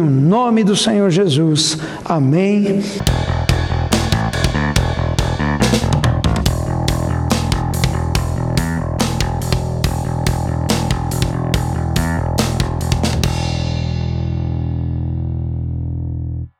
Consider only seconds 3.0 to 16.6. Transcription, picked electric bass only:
X:1
M:4/4
L:1/8
Q:1/4=141
K:Clyd
V:1 name="Picked electric bass" clef=bass
E,,, E,,, E,,, E,,, E,,, A,,, E,,, D,, | E,,, E,,, E,,, D,, B,,, E,,, E,,, A,,, | E,,, E,,, E,,, E,,, E,,, E,,, E,,, E,,, | E,,, E,,, E,, E,,, E,,, E,,, E,,,2 |
E,,, E,,, E,,, E,,, E,,, E,,, E,,, E,,, | E,,, E,,, E,, E,,, E,,, E,,, E,,,2 | E,,,8- | E,,,8 |]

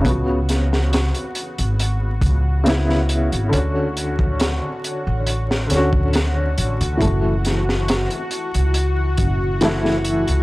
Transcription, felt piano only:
X:1
M:4/4
L:1/8
Q:1/4=69
K:F#m
V:1 name="Felt piano"
[C,B,F]6 [C,B,E]2 | [D,CF]4- [D,CF] [D,CF]3 | [E,A,F]6 [E,A,E]2 |]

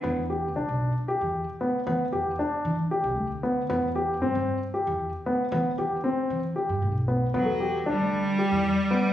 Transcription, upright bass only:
X:1
M:7/8
L:1/16
Q:1/4=115
K:Em
V:1 name="Upright bass" clef=bass
E,,4 B,,, B,,,2 z2 E,,2 z3 | E, z E,,2 z2 E,2 z B,,, D,,4 | E,,4 G,, G,,2 z2 E,,2 z3 | E, z E,,2 z2 E,2 z G,, B,,,4 |
E,,4 D,, D,,2 z2 E,,2 z3 |]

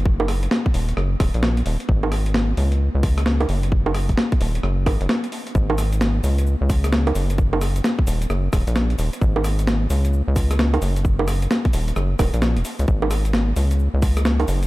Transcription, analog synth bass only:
X:1
M:4/4
L:1/16
Q:"Swing 16ths" 1/4=131
K:D#phr
V:1 name="Analog synth bass" clef=bass
F,,,4 z2 D,,,2 F,,,2 D,,, A,,,3 D,,, z | G,,,6 C,,3 C,,4- C,, F,,,2- | F,,,4 z2 D,,,2 F,,,2 G,,, F,,, z4 | G,,,6 C,,3 C,,4- C,, F,,,2- |
F,,,4 z2 D,,,2 F,,,2 D,,, A,,,3 D,,, z | G,,,6 C,,3 C,,4- C,, F,,,2- | F,,,4 z2 D,,,2 F,,,2 D,,, A,,,2 D,,, z C,, | G,,,6 C,,3 C,,4- C,, F,,,2 |]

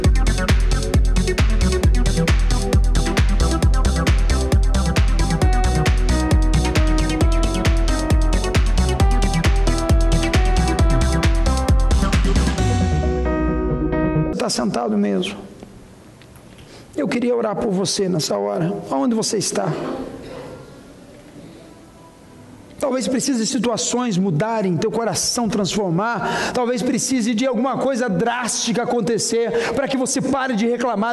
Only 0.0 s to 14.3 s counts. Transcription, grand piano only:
X:1
M:4/4
L:1/8
Q:1/4=134
K:Em
V:1 name="Grand piano"
z8 | z8 | z8 | F3 ^D3 D2 |
E3 ^D2 z3 | G3 E3 F2 | E3 C2 z3 | F3 ^D3 D2 |]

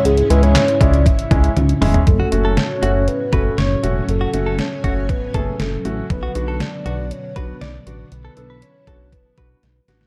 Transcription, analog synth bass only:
X:1
M:4/4
L:1/16
Q:1/4=119
K:F#m
V:1 name="Analog synth bass" clef=bass
C,,2 C,,3 z C,,3 z C,,2 C,,2 E,,,2 | F,,,2 F,,,3 z F,,,3 z F,,,2 F,,,2 E,,,2 | F,,,2 F,,,3 z F,,,3 z F,,,2 F,,,2 A,,,2 | B,,,2 B,,,3 z B,,,3 z B,,,2 B,,,2 A,,,2 |
B,,,2 B,,,3 z B,,,3 z B,,,2 B,,,2 A,,,2 |]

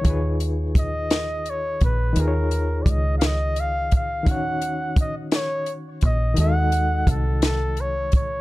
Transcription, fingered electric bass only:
X:1
M:6/8
L:1/8
Q:3/8=57
K:Ebm
V:1 name="Fingered electric bass" clef=bass
E,,4- E,, B,,, | E,,2 D,,4 | E,,4- E,, B,,, | E,,2 =C,,4 |]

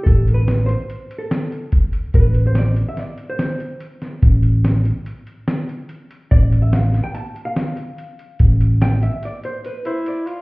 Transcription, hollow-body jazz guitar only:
X:1
M:5/4
L:1/16
Q:1/4=144
K:Am
V:1 name="Hollow-body jazz guitar"
A3 B3 c4- c A4 z4 z | B3 c d3 e d3 c8- c- | c z16 z3 | d3 e f3 g a3 f8- f- |
f z3 g2 e2 d2 c2 B2 c2 d4 |]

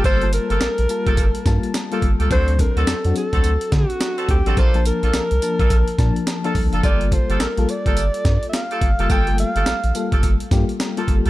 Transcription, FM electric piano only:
X:1
M:4/4
L:1/16
Q:"Swing 16ths" 1/4=106
K:Gm
V:1 name="FM electric piano"
[G,B,FA] [G,B,Fa]4 z [G,B,Fa]3 z [G,B,Fa]3 [G,B,FA]3 | [^F,CDA]2 [F,CDA]3 [F,CD^F]6- [F,CDF] z3 [F,CDA] | z [F,B,Da]4 z [F,B,Da]3 z [F,B,Da]3 [F,B,DA]3 | [G,B,FA]2 [G,B,FA]3 [G,B,FA]6- [G,B,FA] z3 [G,B,FA]- |
[G,B,FA] [G,A,B,FA]4 z [G,B,FA]3 z [G,B,FG]3 [G,B,FA]3 |]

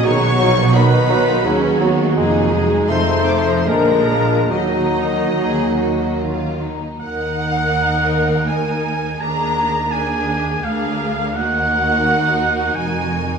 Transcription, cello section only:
X:1
M:3/4
L:1/8
Q:1/4=83
K:Ebm
V:1 name="Cello section" clef=bass
=B,,4 ^D,,2 | F,,2 F,,2 B,,2 | E,4- E, z | E,,6 |
E,,4 =D,,2 | E,,4 F,,2 |]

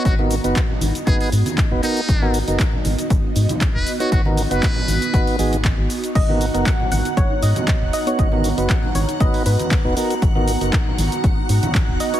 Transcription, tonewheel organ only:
X:1
M:4/4
L:1/16
Q:"Swing 16ths" 1/4=118
K:G#m
V:1 name="Tonewheel organ"
[B,DFc] [B,DFA] z [B,DFB] z4 [B,DFB]2 z3 [B,DFB] [B,DFA] z | z [B,DFA] z [B,DFA] z8 z3 [B,DFc]- | [B,DFc] [B,DFA] z [B,DFB] z4 [B,DFB]2 [B,DFG] z4 z | z [B,DFA] z [B,DFA] z8 z3 [B,DFc]- |
[B,DFc] [B,DFA] z [B,DFB] z4 [B,DFB]2 z3 [B,DFB] [B,DFA] z | z [B,DFA] z [B,DFA] z8 z3 [B,DFc] |]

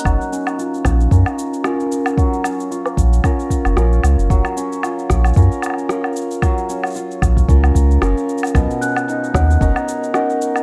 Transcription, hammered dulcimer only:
X:1
M:4/4
L:1/8
Q:"Swing 16ths" 1/4=113
K:F#
V:1 name="Hammered dulcimer"
F, C E2 [CEA]2 [CEA]2 | F, C E2 [CEA]2 [CEA]2 | F, C E2 [CEA]2 [CEA]2 | F, C E2 [CEA]2 [CEA]2 |
B,, C D2 [CDA]2 [CDA]2 |]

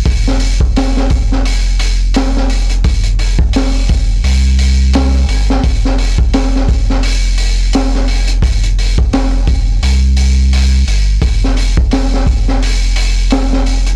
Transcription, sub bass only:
X:1
M:4/4
L:1/8
Q:"Swing 16ths" 1/4=86
K:Cphr
V:1 name="Sub bass" clef=bass
F,,,8- | F,,,2 F,,,2 C,,3 G,,, | F,,,8- | F,,,2 F,,,2 C,,3 G,,, |
F,,,8 |]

